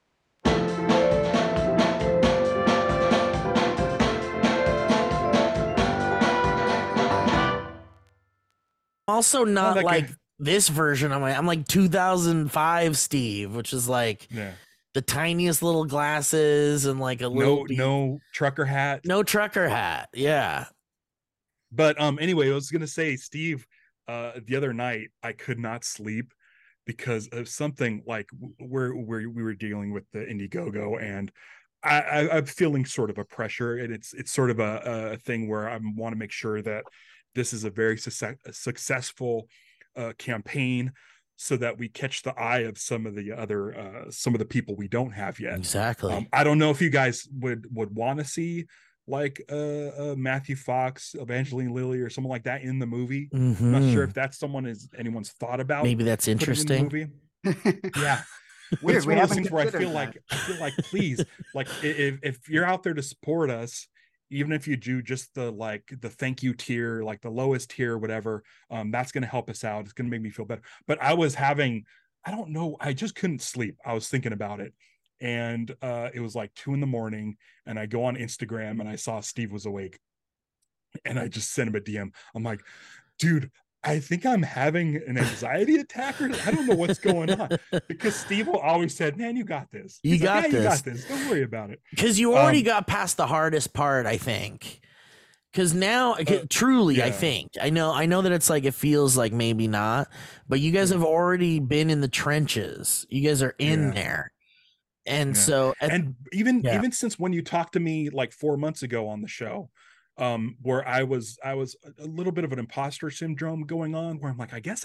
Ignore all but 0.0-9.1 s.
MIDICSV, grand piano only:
0, 0, Header, 1, 2, 480
1, 0, Start_track
1, 0, Tempo, 444115
1, 500, Time_signature, 4, 2, 24, 8
1, 9814, End_track
2, 0, Start_track
2, 0, Title_t, "Grand piano"
2, 0, Program_c, 0, 0
2, 483, Note_on_c, 0, 53, 81
2, 487, Note_on_c, 0, 64, 74
2, 492, Note_on_c, 0, 69, 92
2, 735, Note_off_c, 0, 53, 0
2, 737, Note_off_c, 0, 64, 0
2, 739, Note_off_c, 0, 69, 0
2, 839, Note_on_c, 0, 53, 70
2, 841, Note_on_c, 0, 64, 63
2, 848, Note_on_c, 0, 69, 70
2, 1092, Note_off_c, 0, 53, 0
2, 1093, Note_off_c, 0, 64, 0
2, 1096, Note_off_c, 0, 69, 0
2, 1186, Note_on_c, 0, 64, 60
2, 1190, Note_on_c, 0, 53, 67
2, 1203, Note_on_c, 0, 69, 76
2, 1363, Note_off_c, 0, 64, 0
2, 1365, Note_off_c, 0, 53, 0
2, 1372, Note_off_c, 0, 69, 0
2, 1436, Note_on_c, 0, 53, 72
2, 1436, Note_on_c, 0, 64, 62
2, 1446, Note_on_c, 0, 69, 74
2, 1689, Note_off_c, 0, 53, 0
2, 1689, Note_off_c, 0, 64, 0
2, 1694, Note_off_c, 0, 69, 0
2, 1796, Note_on_c, 0, 64, 63
2, 1798, Note_on_c, 0, 53, 70
2, 1802, Note_on_c, 0, 67, 82
2, 2047, Note_off_c, 0, 64, 0
2, 2048, Note_off_c, 0, 53, 0
2, 2051, Note_off_c, 0, 67, 0
2, 2151, Note_on_c, 0, 53, 72
2, 2161, Note_on_c, 0, 64, 65
2, 2162, Note_on_c, 0, 69, 75
2, 2323, Note_off_c, 0, 53, 0
2, 2328, Note_off_c, 0, 64, 0
2, 2329, Note_off_c, 0, 69, 0
2, 2397, Note_on_c, 0, 55, 67
2, 2397, Note_on_c, 0, 65, 60
2, 2404, Note_on_c, 0, 72, 72
2, 2646, Note_off_c, 0, 55, 0
2, 2646, Note_off_c, 0, 65, 0
2, 2650, Note_off_c, 0, 72, 0
2, 2756, Note_on_c, 0, 55, 85
2, 2760, Note_on_c, 0, 65, 71
2, 2766, Note_on_c, 0, 74, 89
2, 3005, Note_off_c, 0, 55, 0
2, 3007, Note_off_c, 0, 65, 0
2, 3010, Note_off_c, 0, 74, 0
2, 3102, Note_on_c, 0, 55, 83
2, 3107, Note_on_c, 0, 76, 64
2, 3120, Note_on_c, 0, 65, 77
2, 3123, Note_on_c, 0, 72, 89
2, 3276, Note_off_c, 0, 55, 0
2, 3285, Note_off_c, 0, 65, 0
2, 3287, Note_off_c, 0, 72, 0
2, 3338, Note_off_c, 0, 76, 0
2, 3356, Note_on_c, 0, 65, 78
2, 3357, Note_on_c, 0, 55, 83
2, 3357, Note_on_c, 0, 77, 73
2, 3366, Note_on_c, 0, 72, 98
2, 3583, Note_off_c, 0, 77, 0
2, 3604, Note_off_c, 0, 65, 0
2, 3605, Note_off_c, 0, 55, 0
2, 3609, Note_off_c, 0, 72, 0
2, 3609, Note_on_c, 0, 79, 62
2, 3724, Note_on_c, 0, 55, 88
2, 3724, Note_on_c, 0, 65, 83
2, 3732, Note_on_c, 0, 71, 98
2, 3829, Note_off_c, 0, 79, 0
2, 3852, Note_on_c, 0, 84, 72
2, 3968, Note_off_c, 0, 55, 0
2, 3968, Note_off_c, 0, 65, 0
2, 3971, Note_off_c, 0, 71, 0
2, 4086, Note_on_c, 0, 65, 77
2, 4087, Note_on_c, 0, 55, 85
2, 4105, Note_on_c, 0, 72, 96
2, 4247, Note_off_c, 0, 55, 0
2, 4247, Note_off_c, 0, 65, 0
2, 4256, Note_off_c, 0, 72, 0
2, 4293, Note_off_c, 0, 84, 0
2, 4328, Note_on_c, 0, 57, 81
2, 4337, Note_on_c, 0, 65, 75
2, 4340, Note_on_c, 0, 76, 91
2, 4569, Note_off_c, 0, 57, 0
2, 4573, Note_off_c, 0, 65, 0
2, 4575, Note_off_c, 0, 76, 0
2, 4677, Note_on_c, 0, 57, 68
2, 4689, Note_on_c, 0, 65, 63
2, 4692, Note_on_c, 0, 76, 78
2, 4924, Note_off_c, 0, 57, 0
2, 4930, Note_off_c, 0, 65, 0
2, 4931, Note_off_c, 0, 76, 0
2, 5046, Note_on_c, 0, 57, 69
2, 5053, Note_on_c, 0, 65, 65
2, 5056, Note_on_c, 0, 76, 75
2, 5207, Note_off_c, 0, 57, 0
2, 5210, Note_off_c, 0, 65, 0
2, 5211, Note_off_c, 0, 76, 0
2, 5291, Note_on_c, 0, 57, 74
2, 5302, Note_on_c, 0, 65, 66
2, 5302, Note_on_c, 0, 71, 84
2, 5531, Note_off_c, 0, 57, 0
2, 5536, Note_off_c, 0, 65, 0
2, 5537, Note_off_c, 0, 71, 0
2, 5636, Note_on_c, 0, 57, 75
2, 5650, Note_on_c, 0, 65, 65
2, 5650, Note_on_c, 0, 76, 78
2, 5884, Note_off_c, 0, 57, 0
2, 5891, Note_off_c, 0, 65, 0
2, 5891, Note_off_c, 0, 76, 0
2, 6002, Note_on_c, 0, 57, 76
2, 6006, Note_on_c, 0, 65, 64
2, 6013, Note_on_c, 0, 76, 79
2, 6165, Note_off_c, 0, 57, 0
2, 6168, Note_off_c, 0, 65, 0
2, 6171, Note_off_c, 0, 76, 0
2, 6217, Note_on_c, 0, 59, 69
2, 6219, Note_on_c, 0, 67, 66
2, 6231, Note_on_c, 0, 77, 79
2, 6475, Note_off_c, 0, 59, 0
2, 6476, Note_off_c, 0, 67, 0
2, 6482, Note_off_c, 0, 77, 0
2, 6595, Note_on_c, 0, 59, 70
2, 6597, Note_on_c, 0, 67, 64
2, 6603, Note_on_c, 0, 77, 79
2, 6845, Note_off_c, 0, 59, 0
2, 6846, Note_off_c, 0, 67, 0
2, 6849, Note_off_c, 0, 77, 0
2, 6943, Note_on_c, 0, 59, 67
2, 6950, Note_on_c, 0, 67, 61
2, 6960, Note_on_c, 0, 77, 79
2, 7118, Note_off_c, 0, 59, 0
2, 7122, Note_off_c, 0, 67, 0
2, 7127, Note_off_c, 0, 77, 0
2, 7182, Note_on_c, 0, 59, 75
2, 7183, Note_on_c, 0, 67, 66
2, 7195, Note_on_c, 0, 74, 82
2, 7440, Note_off_c, 0, 59, 0
2, 7441, Note_off_c, 0, 67, 0
2, 7447, Note_off_c, 0, 74, 0
2, 7543, Note_on_c, 0, 59, 89
2, 7555, Note_on_c, 0, 67, 85
2, 7556, Note_on_c, 0, 77, 94
2, 7802, Note_off_c, 0, 59, 0
2, 7808, Note_off_c, 0, 67, 0
2, 7808, Note_off_c, 0, 77, 0
2, 7901, Note_on_c, 0, 59, 84
2, 7901, Note_on_c, 0, 74, 90
2, 7905, Note_on_c, 0, 64, 75
2, 8140, Note_off_c, 0, 59, 0
2, 8140, Note_off_c, 0, 74, 0
2, 8142, Note_off_c, 0, 64, 0
2, 9814, End_track
0, 0, End_of_file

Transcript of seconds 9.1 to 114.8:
also not guy- like this version. I'm like I'm like 2005 Steve, which is like yeah, the tiniest little glasses and like a little no no trucker hat. no trucker hat. Yeah. But um, anyway, I was gonna say, Steve, uh, the other night I could not sleep because of something like where where we were dealing with the Indiegogo, and I, I, I'm feeling sort of a pressure, and it's it's sort of a, a thing where I want to make sure that this is a very success, successful uh, campaign, so that we catch the eye of some of the other uh, some of the people we don't have yet. Exactly. Um, I don't know if you guys would would want to see like uh, uh Matthew Fox, Evangeline Lilly, or someone like that in the movie. I'm not sure Mhm. if that's someone is anyone's thought about. Maybe that's putting in the interesting. movie. Yeah, Weird. It's we one of those things where I feel that. like I feel like please, like if if you're out there to support us, even if you do just the like the thank you tier, like the lowest tier, whatever, um, that's gonna help us out. It's gonna make me feel better. But I was having, I don't know, I just couldn't sleep. I was thinking about it. And uh it was like two in the morning, and I go on Instagram and I saw Steve was awake. And I just sent him a DM. I'm like, dude, I think I'm having an anxiety attack, or I don't know what's going on because Steve always said, "Man, you got this. You He's like, got "Yeah, You this." got this. Don't worry about it." Because you already Um, got past the hardest part, I think. Because now, truly, I think I know. I know that it's like it feels like maybe not, but you guys have already been in the trenches. You guys are in Yeah. there, and Yeah. so at- And even Yeah. even since when you talked to me like four months ago on the show, um, where I was I was a- little bit of an imposter syndrome going on, where I'm like, I guess